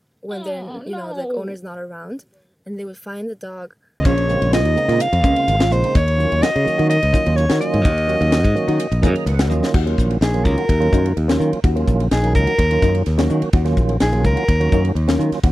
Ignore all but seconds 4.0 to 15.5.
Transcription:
Already playing: C#3 G#3 A#3 C4 F4
4.05 A#1 C#4 C#5, kick, hi-hat pedal, ride
4.18 ride
4.28 C#3 G#3 A#3 C4 F4, hi-hat pedal
4.42 A#1, ride
4.53 F4 D#5, snare, hi-hat pedal, ride
4.65 D#2, ride
4.75 C#3 G#3 A#3 C4 D#4, hi-hat pedal
4.88 A#2 F4, snare, ride
5.00 F5, hi-hat pedal, ride
5.13 F2, ride
5.23 C#2 C#3 G#3 A#3 C4 C#4 F4, kick, hi-hat pedal
5.36 ride
5.48 G#1, hi-hat pedal, ride
5.59 F4, snare, ride
5.71 A#1 C#3 G#3 A#3 C4 D#4 C5, hi-hat pedal
5.84 ride
5.95 D#2 D#4 C#5, kick, hi-hat pedal, ride
6.08 ride
6.18 D#3 F#3 A#3 C#4 F4, hi-hat pedal
6.32 D#2, ride
6.42 F#4 D#5, snare, hi-hat pedal, ride
6.56 C#3, ride
6.64 D#3 F#3 A#3 C#4 F#4, muted fingered electric bass stroke, hi-hat pedal
6.78 D#3 F#4, ride
6.89 D#5, hi-hat pedal, ride
7.03 C#2, ride
7.13 D#3 F#3 A#3 C#4 D#4 F4, kick, hi-hat pedal
7.26 D#2, ride
7.36 C#5, hi-hat pedal, ride
7.49 D#3 F#4, snare, ride
7.60 D#3 F#3 A#3 C#4 F4 D#5, hi-hat pedal
7.74 G#2, ride
7.85 D#2 D#4, kick, hi-hat pedal, ride
7.98 ride
8.07 D#3 F#3 A#3 C#4 F#4, hi-hat pedal
8.21 D#2, ride
8.32 F#4, snare, hi-hat pedal, ride
8.44 G#2, kick, ride
8.55 D#3 F#3 A#3 C#4 F#4, hi-hat pedal
8.68 D#3 F#4, ride
8.80 hi-hat pedal, ride
8.92 A#1, ride
9.02 F#2 D#3 F#3 A#3 C#4 D#4 G#4 A#5, kick, hi-hat pedal
9.16 ride
9.26 C#2 F#5, hi-hat pedal, ride
9.39 F#4, snare, ride
9.49 D#2 D#3 F#3 A#3 C#4 F4 D#5, hi-hat pedal, high tom
9.63 snare
9.74 D#2 F#4, kick, crash
9.86 D#3 F#3 A#3 C#4 F4, ride
9.98 A#1, kick, hi-hat pedal
10.10 ride
10.21 A#1 D#4 G#4, snare, ride
10.33 D#3 F#3 A#3 C#4 F4, ride
10.45 C#2 A#4, kick, hi-hat pedal
10.58 F#4, ride
10.69 D#2, kick, ride
10.80 D#3 F#3 A#3 C#4 F4, ride
10.93 F#2 D#4, kick, hi-hat pedal
11.06 ride
11.17 D#2, ride
11.28 D#3 F#3 A#3 C#4 F4, snare, ride
11.40 D#3, hi-hat pedal
11.53 muted fingered electric bass stroke, ride
11.64 D#2 F#4, kick, ride
11.76 D#3 F#3 A#3 C#4 F4, ride
11.88 A#1, kick, hi-hat pedal
12.00 ride
12.11 A#1 D#4 G#4, snare, ride
12.23 D#3 F#3 A#3 C#4 D#4, ride
12.35 C#2 A#4, kick, hi-hat pedal
12.47 F#4, ride
12.58 D#2, kick, ride
12.70 D#3 F#3 A#3 C#4 F4, ride
12.82 F#2 D#4, kick, hi-hat pedal
12.95 ride
13.06 D#2, snare, ride
13.18 D#3 F#3 A#3 C#4 F#4, snare, ride
13.30 D#3, hi-hat pedal
13.42 muted fingered electric bass stroke, ride
13.53 D#2 F#4, kick, ride
13.65 D#3 F#3 A#3 C#4 F4, snare, ride
13.77 A#1, kick, hi-hat pedal
13.89 ride
14.00 A#1 D#4 G#4, snare, ride
14.12 D#3 F#3 A#3 C#4 F4, ride
14.24 C#2 A#4, kick, hi-hat pedal
14.37 F#4, ride
14.48 D#2, kick, ride
14.60 D#3 F#3 A#3 C#4 F#4, ride
14.72 F#2 D#4, kick, hi-hat pedal
14.85 ride
14.95 D#2, ride
15.07 D#3 F#3 A#3 C#4 F4, snare, ride
15.19 D#3, hi-hat pedal
15.32 muted fingered electric bass stroke, snare, ride
15.43 D#2 F#4, kick, ride

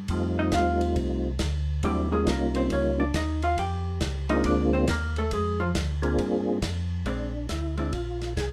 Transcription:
0.08 F2 G3 A3 C4 D#4 F4, kick, ride
0.39 D#4 D#5
0.52 D#2 F4 F5, kick, snare, hi-hat pedal, ride
0.81 ride
0.96 C2, kick, ride
1.39 D2, kick, snare, hi-hat pedal, ride
1.83 D#2 F#3 G3 A3 C4 D4 E4 G4, kick, ride
2.11 G3 G#3 A#3 C#4 D#4 F4 G#4
2.26 C2 A#3 A#4, kick, snare, hi-hat pedal, ride
2.55 C4 C5, ride
2.70 C#2 C#4 C#5, kick, ride
3.00 D4 D5
3.14 D#2 D#4 D#5, kick, snare, hi-hat pedal, ride
3.42 F4 F5, ride
3.57 F2 G4 G5, kick, ride
4.01 C#2, kick, snare, hi-hat pedal, ride
4.29 G#3 A#3 C4 D4 D#4 F4 D#5, ride
4.44 D2 D4 D5, kick, ride
4.73 C4 C5
4.87 D#2 A#3 A#4, kick, snare, hi-hat pedal, ride
5.16 A3 A4, ride
5.31 F2 G#3 G#4, kick, ride
5.60 F3 F4
5.75 D2, kick, snare, hi-hat pedal, ride
6.02 A#3 C4 D4 F4 G#4, ride
6.18 G2, kick, ride
6.62 F2, kick, snare, hi-hat pedal, ride
7.05 A#1 G#3 C4 D4, kick, ride
7.49 D2 E4, kick, snare, hi-hat pedal, ride
7.77 G#3 C4 D4 E4, ride
7.89 A#1 E4 F4, ride
7.93 kick
8.21 snare, ride
8.36 C2 G#4, kick, snare, hi-hat pedal, ride

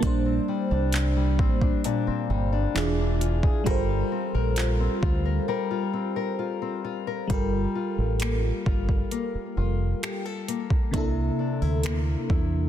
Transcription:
Already playing: C3 A#3 A4
0.00 A#1 G3 A#3 D4, kick, closed hi-hat
0.04 D4 C5
0.25 C4
0.48 G3
0.71 C2 D4
0.92 C4, clap, closed hi-hat
1.16 G3
1.39 A1 C4, kick
1.61 D4, kick
1.84 A#2 D4, closed hi-hat
2.07 C4, muted fingered electric bass stroke
2.30 G1 G3
2.53 D4
2.75 E1 E3 D4 F4 G#4, clap, closed hi-hat
2.98 D4
3.21 F4, closed hi-hat
3.43 G#4, kick
3.64 G1 G3 F4 A4 A#4, kick, closed hi-hat
3.69 A#4 C5
3.89 F4
4.12 C4
4.34 A#1 A#4
4.56 F4, clap, closed hi-hat
4.80 C4
5.03 D2 F4, kick
5.25 A#4
5.48 G3 A#4
5.71 F4
5.93 C4
6.16 A#4
6.39 F4
6.62 C4
6.84 F4
7.07 A#4
7.27 G1 G3 F4, kick, closed hi-hat
7.32 A4 A#4
7.75 F4
7.98 A1
8.20 A#3, finger snap, closed hi-hat
8.66 G1 F4, kick
8.89 kick
9.11 A#3, closed hi-hat
9.35 muted fingered electric bass stroke
9.57 F1 F4
10.03 G4, finger snap, closed hi-hat
10.25 A4
10.48 A#3, closed hi-hat
10.70 kick
10.91 C2 C3 A#3 D4, kick, closed hi-hat
10.96 E4 A4
11.39 D4
11.62 D2 E4
11.83 A#3, finger snap, closed hi-hat
12.30 E2 E4, kick

